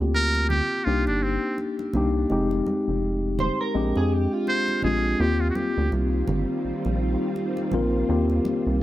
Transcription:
0.00 0.61 D2 medium
0.00 0.63 A#3 medium
0.00 0.63 C4 medium
0.00 0.64 F4 medium
0.00 0.67 G4 medium
0.15 0.47 A#4 loud
0.15 muted conga soft
0.35 muted conga soft
0.49 0.86 G4 medium
0.49 high conga medium
0.49 low conga medium
0.84 1.09 C2 loud
0.84 1.79 A#3 medium
0.84 1.79 D4 medium
0.84 1.80 D#4 medium
0.84 1.06 F4 medium
0.84 1.80 G4 medium
1.07 1.39 G1 medium
1.07 1.24 D4 medium
1.07 muted conga soft
1.22 1.58 C4 medium
1.58 muted conga soft
1.79 muted conga soft
1.93 2.26 C2 medium
1.93 2.25 A#3 medium
1.93 2.25 D4 medium
1.93 2.26 D#4 medium
1.93 2.26 G4 medium
1.93 high conga medium
1.93 low conga medium
2.30 2.62 F1 loud
2.30 3.52 G#3 medium
2.30 3.53 C4 medium
2.30 3.53 D#4 medium
2.30 3.53 G4 medium
2.30 muted conga soft
2.51 muted conga soft
2.67 high conga medium
2.88 3.51 F1 medium
3.39 3.59 C5 medium
3.39 high conga medium
3.39 low conga medium
3.61 3.94 A#4 medium
3.74 3.93 A#1 loud
3.74 4.68 G#3 medium
3.74 4.68 C4 medium
3.74 4.68 D4 medium
3.74 4.69 G4 medium
3.96 4.27 F2 medium
3.96 4.12 G#4 medium
3.96 muted conga soft
4.12 4.33 G4 medium
4.33 5.16 F4 medium
4.47 4.81 C5 loud
4.47 muted conga soft
4.68 muted conga soft
4.82 5.15 A#1 medium
4.82 5.14 G#3 medium
4.82 5.15 C4 medium
4.82 5.15 D4 medium
4.82 5.15 F4 medium
4.82 5.22 G#4 medium
4.82 high conga medium
4.82 low conga medium
5.19 5.51 D#2 loud
5.19 8.83 D#3 medium
5.19 8.83 G3 medium
5.19 6.42 A#3 medium
5.19 8.83 C4 medium
5.19 6.42 C4 medium
5.19 8.83 F4 medium
5.19 6.43 F4 medium
5.19 5.42 G4 medium
5.19 6.43 G4 medium
5.41 5.49 F4 medium
5.50 5.57 F#4 medium
5.55 5.92 G4 medium
5.55 high conga medium
5.78 5.90 D2 medium
5.92 6.23 C2 medium
5.92 muted conga soft
6.28 6.46 G1 loud
6.28 high conga medium
6.28 low conga medium
6.65 6.73 A#1 soft
6.85 7.17 A#1 medium
6.85 muted conga soft
7.36 muted conga soft
7.57 muted conga soft
7.71 8.04 A#1 medium
7.71 8.03 A#3 medium
7.71 8.04 C4 medium
7.71 8.04 F4 medium
7.71 8.04 A#4 medium
7.71 high conga medium
7.71 low conga medium
8.08 8.40 D#2 loud
8.08 8.83 A#3 medium
8.08 8.83 C4 medium
8.08 8.83 F4 medium
8.08 8.83 G4 medium
8.30 muted conga soft
8.45 high conga medium
8.67 8.83 C2 medium

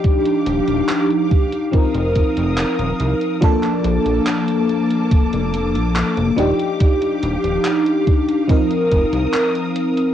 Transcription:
0.00 1.65 F3 medium
0.00 1.65 D4 medium
0.00 1.65 D#4 medium
0.00 1.66 G4 loud
0.00 1.71 G4 medium
0.00 3.39 F5 medium
0.00 1.71 D6 medium
0.04 kick loud
0.04 closed hi-hat medium
0.26 closed hi-hat soft
0.46 0.61 D#1 loud
0.46 closed hi-hat medium
0.68 0.82 D#1 medium
0.68 closed hi-hat soft
0.89 clap loud
0.89 closed hi-hat medium
1.10 closed hi-hat soft
1.31 kick loud
1.31 closed hi-hat soft
1.52 closed hi-hat soft
1.71 3.33 F3 medium
1.71 3.34 C4 medium
1.71 3.34 D#4 medium
1.71 3.41 A#4 medium
1.71 3.35 A#4 medium
1.71 3.41 D#6 medium
1.71 kick loud
1.71 closed hi-hat medium
1.94 2.23 F1 medium
1.94 closed hi-hat soft
2.15 kick medium
2.15 closed hi-hat medium
2.37 2.65 F1 medium
2.37 closed hi-hat soft
2.58 clap loud
2.58 closed hi-hat medium
2.79 2.93 D#1 loud
2.79 closed hi-hat soft
3.00 3.14 C2 medium
3.00 closed hi-hat medium
3.21 closed hi-hat soft
3.41 6.29 F3 loud
3.41 6.30 A#3 medium
3.41 6.35 A#3 medium
3.41 6.30 D4 medium
3.41 6.31 A4 loud
3.41 6.35 A5 medium
3.41 8.45 D6 medium
3.41 kick loud
3.41 closed hi-hat medium
3.63 clap soft
3.63 closed hi-hat soft
3.85 3.99 A#1 medium
3.85 closed hi-hat medium
4.06 4.20 A#1 medium
4.06 closed hi-hat soft
4.27 clap loud
4.27 closed hi-hat medium
4.48 closed hi-hat soft
4.69 closed hi-hat soft
4.90 closed hi-hat soft
5.11 5.29 F1 soft
5.11 kick loud
5.11 closed hi-hat medium
5.33 5.77 F1 medium
5.33 closed hi-hat soft
5.54 closed hi-hat medium
5.75 6.03 A#1 medium
5.75 closed hi-hat soft
5.96 clap loud
5.96 closed hi-hat medium
6.17 6.31 F1 loud
6.17 closed hi-hat soft
6.36 6.52 D#1 medium
6.36 8.40 F3 medium
6.36 8.41 D4 medium
6.36 8.41 D#4 medium
6.36 8.48 G4 medium
6.36 8.42 G4 loud
6.36 10.14 F5 medium
6.36 closed hi-hat medium
6.59 closed hi-hat soft
6.80 kick loud
6.80 closed hi-hat medium
7.01 closed hi-hat soft
7.22 7.37 D#1 loud
7.22 closed hi-hat medium
7.44 7.58 D#1 medium
7.44 closed hi-hat soft
7.65 clap loud
7.65 closed hi-hat loud
7.86 closed hi-hat soft
8.07 kick loud
8.07 closed hi-hat soft
8.29 closed hi-hat soft
8.48 10.09 F3 medium
8.48 10.10 C4 medium
8.48 10.10 D#4 medium
8.48 10.14 A#4 medium
8.48 10.11 A#4 medium
8.48 10.14 D#6 medium
8.48 kick loud
8.48 closed hi-hat medium
8.71 closed hi-hat soft
8.92 9.06 F1 medium
8.92 kick medium
8.92 closed hi-hat medium
9.13 9.27 C2 medium
9.13 closed hi-hat soft
9.34 clap loud
9.34 closed hi-hat medium
9.55 closed hi-hat soft
9.76 closed hi-hat medium
9.97 closed hi-hat soft

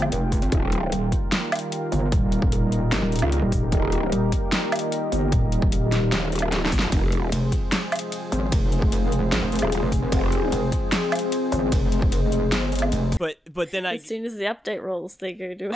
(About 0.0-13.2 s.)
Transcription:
0.00 0.11 G1 loud
0.00 0.48 C3 medium
0.00 0.48 F3 medium
0.00 0.48 G#3 medium
0.00 6.88 F4 medium
0.00 0.48 G#4 medium
0.00 1.66 G5 medium
0.00 low woodblock medium
0.12 0.41 F1 loud
0.12 closed hi-hat medium
0.32 kick medium
0.32 open hi-hat medium
0.42 0.51 G#1 medium
0.42 closed hi-hat soft
0.52 0.91 D#1 loud
0.52 6.88 D#3 medium
0.52 6.88 G3 medium
0.52 6.88 A#3 medium
0.52 7.56 D#4 medium
0.52 6.88 A#4 medium
0.52 kick loud
0.52 closed hi-hat medium
0.72 closed hi-hat soft
0.92 1.11 D#1 loud
0.92 closed hi-hat medium
1.02 6.92 G4 medium
1.12 3.82 F5 medium
1.12 kick medium
1.12 closed hi-hat medium
1.32 snare loud
1.32 closed hi-hat medium
1.52 closed hi-hat soft
1.52 low woodblock medium
1.55 closed hi-hat medium
1.59 closed hi-hat medium
1.72 closed hi-hat medium
1.92 2.11 G1 medium
1.92 open hi-hat medium
2.12 2.91 D#1 loud
2.12 kick loud
2.12 closed hi-hat medium
2.32 closed hi-hat soft
2.42 kick loud
2.52 closed hi-hat medium
2.72 closed hi-hat medium
2.92 3.01 G1 loud
2.92 snare loud
2.92 closed hi-hat medium
3.02 3.21 D#1 loud
3.12 closed hi-hat soft
3.16 closed hi-hat medium
3.19 3.41 C#2 loud
3.19 closed hi-hat medium
3.19 low woodblock medium
3.32 closed hi-hat medium
3.42 3.71 D#1 loud
3.52 kick medium
3.52 open hi-hat medium
3.70 4.11 D#1 loud
3.70 6.92 D#5 medium
3.70 kick loud
3.70 closed hi-hat medium
3.92 closed hi-hat medium
4.12 4.31 D#1 loud
4.12 closed hi-hat medium
4.32 kick medium
4.32 closed hi-hat medium
4.52 snare loud
4.52 closed hi-hat medium
4.72 closed hi-hat soft
4.72 low woodblock medium
4.76 closed hi-hat medium
4.79 closed hi-hat medium
4.92 closed hi-hat medium
5.12 5.31 G1 loud
5.12 open hi-hat loud
5.32 6.11 D#1 loud
5.32 kick loud
5.32 closed hi-hat medium
5.52 closed hi-hat medium
5.62 kick loud
5.72 closed hi-hat medium
5.92 snare medium
5.92 closed hi-hat medium
6.12 6.53 D#1 loud
6.12 snare loud
6.12 closed hi-hat medium
6.32 closed hi-hat soft
6.36 closed hi-hat medium
6.39 closed hi-hat medium
6.39 low woodblock medium
6.52 6.71 D1 loud
6.52 snare medium
6.52 closed hi-hat medium
6.66 snare medium
6.72 6.81 G1 loud
6.72 kick medium
6.72 open hi-hat loud
6.79 6.91 D#1 loud
6.79 snare loud
6.79 closed hi-hat soft
6.92 7.31 F1 loud
6.92 13.17 F3 medium
6.92 13.17 G#3 medium
6.92 13.17 C4 medium
6.92 13.17 G#4 medium
6.92 13.17 C5 medium
6.92 kick loud
6.92 closed hi-hat medium
6.92 ride medium
7.12 closed hi-hat medium
7.28 7.51 F1 loud
7.28 13.17 G#4 medium
7.28 closed hi-hat medium
7.28 ride soft
7.35 10.75 F5 medium
7.52 kick medium
7.52 closed hi-hat medium
7.72 snare loud
7.72 closed hi-hat medium
7.72 ride medium
7.92 closed hi-hat medium
7.92 low woodblock medium
7.96 closed hi-hat medium
7.99 closed hi-hat medium
8.12 closed hi-hat medium
8.12 ride soft
8.32 8.51 G#1 medium
8.32 open hi-hat loud
8.52 9.31 F1 loud
8.52 kick loud
8.52 closed hi-hat medium
8.52 ride medium
8.72 closed hi-hat soft
8.82 kick loud
8.92 closed hi-hat medium
8.92 ride soft
9.12 closed hi-hat medium
9.32 9.41 G#1 loud
9.32 snare loud
9.32 closed hi-hat medium
9.32 ride medium
9.42 9.61 F1 loud
9.52 closed hi-hat medium
9.55 closed hi-hat medium
9.59 9.81 D#1 loud
9.59 closed hi-hat medium
9.59 low woodblock soft
9.72 closed hi-hat medium
9.72 ride soft
9.82 10.11 F1 loud
9.92 kick medium
9.92 open hi-hat loud
10.12 10.51 F1 loud
10.12 kick loud
10.12 closed hi-hat medium
10.12 ride medium
10.32 closed hi-hat medium
10.52 10.71 F1 medium
10.52 closed hi-hat medium
10.52 ride soft
10.63 13.17 D#5 medium
10.72 kick medium
10.72 closed hi-hat medium
10.92 snare loud
10.92 closed hi-hat medium
10.92 ride medium
11.12 closed hi-hat medium
11.12 low woodblock medium
11.15 closed hi-hat medium
11.19 closed hi-hat medium
11.32 closed hi-hat medium
11.32 ride soft
11.52 11.71 G#1 loud
11.52 open hi-hat loud
11.72 12.51 F1 loud
11.72 kick loud
11.72 closed hi-hat medium
11.72 ride medium
11.92 closed hi-hat medium
12.02 kick loud
12.12 closed hi-hat medium
12.12 ride soft
12.32 closed hi-hat medium
12.52 12.91 G1 loud
12.52 snare loud
12.52 closed hi-hat medium
12.52 ride medium
12.72 closed hi-hat soft
12.75 closed hi-hat medium
12.79 closed hi-hat medium
12.79 low woodblock medium
12.92 13.17 F1 medium
12.92 closed hi-hat medium
12.92 ride soft
13.12 kick medium
13.12 open hi-hat medium

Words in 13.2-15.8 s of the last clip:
But but then I as soon as the update rolls, they go do it.